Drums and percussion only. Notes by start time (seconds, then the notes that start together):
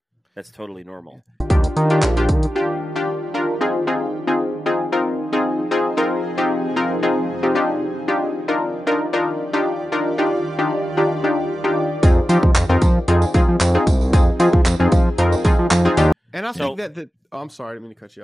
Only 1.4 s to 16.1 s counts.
1.50 kick, closed hi-hat
1.64 closed hi-hat
1.77 closed hi-hat
1.90 closed hi-hat
2.02 clap, closed hi-hat
2.17 closed hi-hat
2.29 kick, closed hi-hat
2.43 closed hi-hat
12.03 kick, closed hi-hat, tambourine
12.29 closed hi-hat, tambourine
12.43 kick
12.55 clap, closed hi-hat, tambourine
12.82 kick, closed hi-hat, tambourine
13.08 closed hi-hat
13.22 tambourine
13.34 kick, closed hi-hat, tambourine
13.61 clap, closed hi-hat, tambourine
13.87 kick, closed hi-hat, tambourine
14.01 tambourine
14.13 kick, closed hi-hat, tambourine
14.40 closed hi-hat, tambourine
14.53 kick
14.66 clap, closed hi-hat, tambourine
14.92 kick, closed hi-hat, tambourine
15.18 closed hi-hat
15.32 tambourine
15.44 kick, closed hi-hat, tambourine
15.71 clap, closed hi-hat, tambourine
15.97 closed hi-hat, tambourine